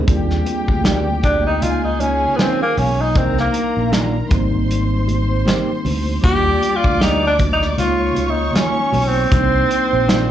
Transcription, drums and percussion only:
0.08 kick, closed hi-hat
0.30 snare
0.46 closed hi-hat, muted conga
0.68 kick
0.84 snare, closed hi-hat, muted conga, high conga
1.23 kick, closed hi-hat, high conga, low conga
1.61 closed hi-hat, muted conga
2.00 closed hi-hat, high conga
2.39 snare, closed hi-hat, high conga
2.77 open hi-hat, high conga, low conga
3.15 kick, closed hi-hat, muted conga
3.38 snare
3.54 closed hi-hat, muted conga
3.92 snare, closed hi-hat, high conga
4.31 kick, closed hi-hat, muted conga, high conga, low conga
4.71 closed hi-hat
5.08 closed hi-hat, muted conga, high conga
5.46 snare, closed hi-hat, muted conga, high conga
5.85 open hi-hat, high conga, low conga
6.24 kick, closed hi-hat
6.62 closed hi-hat, muted conga
6.84 kick
7.00 snare, closed hi-hat, high conga
7.39 kick, closed hi-hat, muted conga, high conga, low conga
7.62 snare
7.78 closed hi-hat
8.15 closed hi-hat, high conga
8.53 snare, closed hi-hat, muted conga, high conga
8.93 open hi-hat, muted conga, high conga, low conga
9.32 kick, closed hi-hat
9.71 closed hi-hat
10.08 snare, closed hi-hat, muted conga, high conga

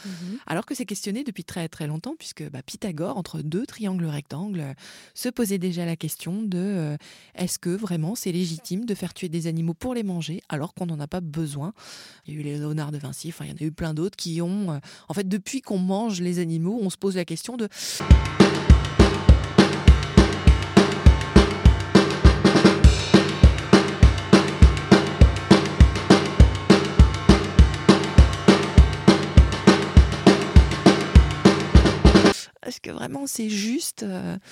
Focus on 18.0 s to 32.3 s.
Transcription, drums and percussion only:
18.11 kick, ride
18.25 ride
18.40 snare, ride
18.55 snare, ride
18.70 kick, ride
18.84 ride
18.99 kick, snare, ride
19.14 ride
19.29 kick, ride
19.44 ride
19.58 snare, ride
19.73 ride
19.87 kick, ride
20.03 ride
20.17 kick, snare, ride
20.32 ride
20.47 kick, ride
20.62 ride
20.77 snare, ride
20.92 ride
21.06 kick, ride
21.21 ride
21.36 kick, snare, ride
21.51 ride
21.65 kick, ride
21.80 ride
21.95 snare, ride
22.10 snare, ride
22.24 kick, snare
22.44 snare
22.55 snare
22.64 snare
22.84 kick, crash
22.99 ride
23.14 snare, ride
23.29 ride
23.43 kick, snare, ride
23.58 ride
23.73 snare, ride
23.88 ride
24.02 kick, snare, ride
24.18 ride
24.33 snare, ride
24.48 ride
24.62 kick, snare, ride
24.77 ride
24.91 snare, ride
25.06 ride
25.21 kick, ride
25.36 ride
25.51 snare, ride
25.65 ride
25.80 kick, ride
25.95 snare, ride
26.10 snare, ride
26.25 ride
26.40 kick, ride
26.55 ride
26.70 snare, ride
26.84 ride
26.99 kick, ride
27.14 ride
27.29 kick, snare, ride
27.44 ride
27.58 kick, ride
27.74 ride
27.89 snare, ride
28.03 ride
28.18 kick, snare, ride
28.33 ride
28.48 snare, ride
28.63 ride
28.78 kick, ride
28.93 ride
29.08 snare, ride
29.23 ride
29.37 kick, ride
29.52 snare, ride
29.67 snare, ride
29.82 ride
29.97 kick, snare, ride
30.12 snare, ride
30.27 snare, ride
30.41 ride
30.56 kick, snare, ride
30.71 snare, ride
30.86 snare, ride
31.00 ride
31.15 kick, ride
31.30 ride
31.45 snare, ride
31.60 ride
31.74 kick, snare
31.85 snare
32.05 kick, snare
32.14 snare
32.24 snare

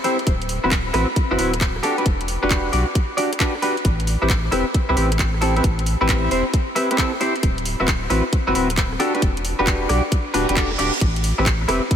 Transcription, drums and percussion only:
0.04 open hi-hat
0.19 closed hi-hat
0.27 kick, closed hi-hat
0.42 closed hi-hat
0.49 open hi-hat
0.71 kick, clap, closed hi-hat
0.94 cross-stick, open hi-hat
1.16 kick, closed hi-hat
1.39 open hi-hat
1.54 cross-stick, closed hi-hat
1.61 kick, clap, closed hi-hat
1.76 cross-stick
1.83 open hi-hat
1.98 closed hi-hat
2.06 kick, closed hi-hat
2.21 closed hi-hat
2.28 open hi-hat
2.51 kick, clap, closed hi-hat
2.73 open hi-hat
2.95 kick, closed hi-hat
3.18 open hi-hat
3.33 cross-stick, closed hi-hat
3.40 kick, clap, closed hi-hat
3.55 cross-stick
3.62 open hi-hat
3.77 closed hi-hat
3.85 kick, closed hi-hat
4.00 closed hi-hat
4.07 open hi-hat
4.30 kick, clap, closed hi-hat
4.52 cross-stick, open hi-hat
4.74 kick, closed hi-hat
4.97 open hi-hat
5.12 cross-stick, closed hi-hat
5.19 kick, clap, closed hi-hat
5.34 cross-stick
5.42 open hi-hat
5.57 closed hi-hat
5.64 kick, closed hi-hat
5.79 closed hi-hat
5.86 open hi-hat
6.09 kick, clap, closed hi-hat
6.31 open hi-hat
6.54 kick, closed hi-hat
6.76 open hi-hat
6.91 cross-stick, closed hi-hat
6.98 kick, clap, closed hi-hat
7.13 cross-stick
7.21 open hi-hat
7.36 closed hi-hat
7.43 kick, closed hi-hat
7.58 closed hi-hat
7.65 open hi-hat
7.88 kick, clap, closed hi-hat
8.10 open hi-hat
8.33 kick, closed hi-hat
8.55 open hi-hat
8.70 cross-stick, closed hi-hat
8.77 kick, clap, closed hi-hat
8.92 cross-stick
9.00 open hi-hat
9.15 closed hi-hat
9.22 kick, closed hi-hat
9.37 closed hi-hat
9.45 open hi-hat
9.67 kick, clap, closed hi-hat
9.89 cross-stick, open hi-hat
10.12 kick, closed hi-hat
10.34 open hi-hat
10.49 cross-stick, closed hi-hat
10.57 kick, clap, closed hi-hat
10.71 cross-stick
10.79 open hi-hat
10.94 closed hi-hat
11.01 kick, closed hi-hat
11.16 closed hi-hat
11.24 open hi-hat
11.46 kick, clap, closed hi-hat
11.69 cross-stick, open hi-hat
11.91 kick, closed hi-hat

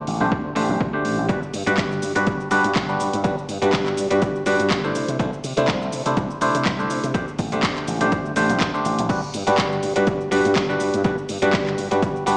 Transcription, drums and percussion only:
0.07 open hi-hat
0.32 kick
0.56 open hi-hat
0.81 kick
1.05 open hi-hat
1.29 kick, closed hi-hat, cabasa
1.43 cabasa
1.54 open hi-hat, cabasa
1.67 closed hi-hat, cabasa
1.77 kick, clap, closed hi-hat, cabasa
1.92 cabasa
2.02 open hi-hat, cabasa
2.16 closed hi-hat, cabasa
2.27 kick, closed hi-hat, cabasa
2.40 cabasa
2.51 open hi-hat, cabasa
2.64 closed hi-hat, cabasa
2.75 kick, clap, closed hi-hat, cabasa
2.89 cabasa
3.00 open hi-hat, cabasa
3.13 closed hi-hat, cabasa
3.24 kick, closed hi-hat, cabasa
3.38 cabasa
3.49 open hi-hat, cabasa
3.62 closed hi-hat, cabasa
3.73 kick, clap, closed hi-hat, cabasa
3.86 clap, cabasa
3.97 open hi-hat, cabasa
4.11 closed hi-hat, cabasa
4.22 kick, closed hi-hat, cabasa
4.36 cabasa
4.46 open hi-hat, cabasa
4.60 closed hi-hat, cabasa
4.70 kick, clap, closed hi-hat, cabasa
4.84 cabasa
4.95 open hi-hat, cabasa
5.08 closed hi-hat, cabasa
5.20 kick, closed hi-hat, cabasa
5.33 cabasa
5.44 open hi-hat, cabasa
5.57 closed hi-hat, cabasa
5.68 kick, clap, closed hi-hat, cabasa
5.82 cabasa
5.92 open hi-hat, cabasa
6.06 closed hi-hat, cabasa
6.17 kick, closed hi-hat, cabasa
6.30 cabasa
6.41 open hi-hat, cabasa
6.55 closed hi-hat, cabasa
6.65 kick, clap, closed hi-hat, cabasa
6.79 cabasa
6.90 open hi-hat, cabasa
7.04 closed hi-hat, cabasa
7.14 kick, closed hi-hat, cabasa
7.28 cabasa
7.39 kick, open hi-hat, cabasa
7.52 closed hi-hat, cabasa
7.63 kick, clap, closed hi-hat, cabasa
7.76 clap, cabasa
7.88 open hi-hat, cabasa
8.01 closed hi-hat, cabasa
8.12 kick, closed hi-hat, cabasa
8.25 cabasa
8.36 open hi-hat, cabasa
8.50 closed hi-hat, cabasa
8.60 kick, clap, closed hi-hat, cabasa
8.74 cabasa
8.85 open hi-hat, cabasa
8.99 closed hi-hat, cabasa
9.10 kick, closed hi-hat, crash, cabasa
9.23 cabasa
9.34 open hi-hat, cabasa
9.47 closed hi-hat, cabasa
9.58 kick, clap, closed hi-hat, cabasa
9.72 cabasa
9.83 open hi-hat, cabasa
9.96 closed hi-hat, cabasa
10.07 kick, closed hi-hat, cabasa
10.21 cabasa
10.32 open hi-hat, cabasa
10.45 closed hi-hat, cabasa
10.56 kick, clap, closed hi-hat, cabasa
10.70 cabasa
10.80 open hi-hat, cabasa
10.94 closed hi-hat, cabasa
11.04 kick, closed hi-hat, cabasa
11.18 cabasa
11.29 open hi-hat, cabasa
11.42 closed hi-hat, cabasa
11.53 kick, clap, closed hi-hat, cabasa
11.67 clap, cabasa
11.78 open hi-hat, cabasa
11.91 closed hi-hat, cabasa
12.02 kick, closed hi-hat, cabasa
12.16 cabasa
12.27 open hi-hat, cabasa

